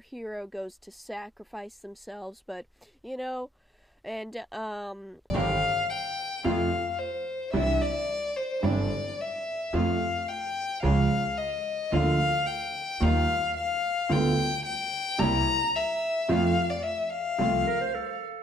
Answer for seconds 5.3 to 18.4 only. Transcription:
<<
  \new Staff \with { instrumentName = "Violin" } { \time 4/4 \key f \major \tempo 4 = 110 f''4 g''4 f''4 c''4 | e''8 d''4 c''8 d''4 e''4 | f''4 g''4 f''4 ees''4 | f''4 g''4 f''4 f''4 |
g''4 g''4 bes''4 e''4 | f''8. d''16 e''8 f''2 r8 | }
  \new Staff \with { instrumentName = "Clarinet" } { \time 4/4 \key f \major r1 | r1 | r1 | r1 |
r1 | r2 r8 bes'16 c''16 a'4 | }
  \new Staff \with { instrumentName = "String section" } { \time 4/4 \key f \major <c' ees' g'>8 r4. <a c' f'>8 r4. | <c' d' e'>8 r4. <c' d' e'>8 r4. | <a c' f'>8 r4. <aes des' f'>8 r4. | <bes d' f'>8 r4. <g ees' f'>8 r4. |
<g b f'>8 r4. <bes c' e'>8 r4. | <a c' f'>8 r4. <a c' f'>8 r4. | }
  \new Staff \with { instrumentName = "Grand piano" } { \clef bass \time 4/4 \key f \major <g,, g, ees g c' g'>8 r4. <f, c f a f'>8 r4. | <c, c e g d'>8 r4. <g,, g, c e g d'>8 r4. | <f, c f a f'>8 r4. <des, des f aes f'>8 r4. | <d, d f bes f'>8 r4. <ees, ees g bes f'>8 r4. |
<d, d g b f'>8 r4. <c, c g bes e'>8 r4. | <f, c f a f'>8 r4. <c, c f a f'>8 r4. | }
  \new Staff \with { instrumentName = "Upright bass" } { \clef bass \time 4/4 \key f \major g,,8 r4. f,8 r4. | c,8 r4. g,,8 r4. | f,8 r4. des,8 r4. | d,8 r4. ees,8 r4. |
d,8 r4. c,8 r4. | f,8 r4. c,8 r4. | }
>>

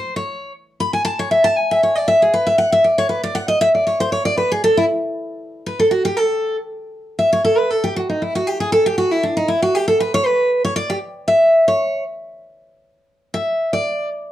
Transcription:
\new Staff \with { instrumentName = "Steel-string acoustic guitar" } { \time 4/4 \key cis \phrygian \tempo 4 = 235 c''8 cis''4. r4 b''8 gis''8 | a''8 cis''8 e''8 a''8 gis''8 e''8 cis''8 d''8 | e''8 gis'8 b'8 e''8 fis''8 e''8 d''8 cis''8 | b'8 d''8 fis''8 dis''8 e''8 d''8 cis''8 c''8 |
cis''8 d''8 b'8 gis'8 a'8 e'8 r4 | \key a \mixolydian r2 b'8 a'8 fis'8 g'8 | a'4. r2 r8 | e''8 cis''8 a'8 b'8 a'8 g'8 fis'8 dis'8 |
e'8 fis'8 g'8 gis'8 a'8 g'8 fis'8 e'8 | d'8 dis'8 e'8 fis'8 g'8 a'8 b'8 cis''8 | b'4. cis''8 d''8 g'8 r4 | e''4. cis''4. r4 |
r1 | e''4. d''4. r4 | }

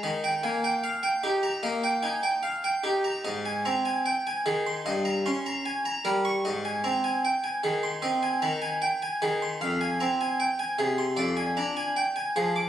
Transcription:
<<
  \new Staff \with { instrumentName = "Harpsichord" } { \time 4/4 \key aes \lydian \tempo 4 = 76 ees''16 g''16 aes''16 g''16 f''16 g''16 g'16 bes''16 ees''16 g''16 aes''16 g''16 f''16 g''16 g'16 bes''16 | ees''16 aes''16 bes''16 aes''16 g''16 aes''16 aes'16 c'''16 ees''16 bes''16 c'''16 bes''16 aes''16 bes''16 bes'16 des'''16 | ees''16 aes''16 bes''16 aes''16 g''16 aes''16 aes'16 c'''16 ees''16 aes''16 bes''16 aes''16 g''16 aes''16 aes'16 c'''16 | \key f \dorian f''16 aes''16 bes''16 aes''16 g''16 aes''16 aes'16 c'''16 d''16 aes''16 bes''16 aes''16 g''16 aes''16 aes'16 d'''16 | }
  \new Staff \with { instrumentName = "Harpsichord" } { \clef bass \time 4/4 \key aes \lydian ees8 bes8 r8 ees'8 bes8 ees'8 r8 ees'8 | aes,8 c'8 r8 ees8 g,8 des'8 r8 g8 | aes,8 c'8 r8 ees8 c'8 ees8 r8 ees8 | \key f \dorian f,8 c'8 r8 c8 f,8 d'8 r8 f8 | }
>>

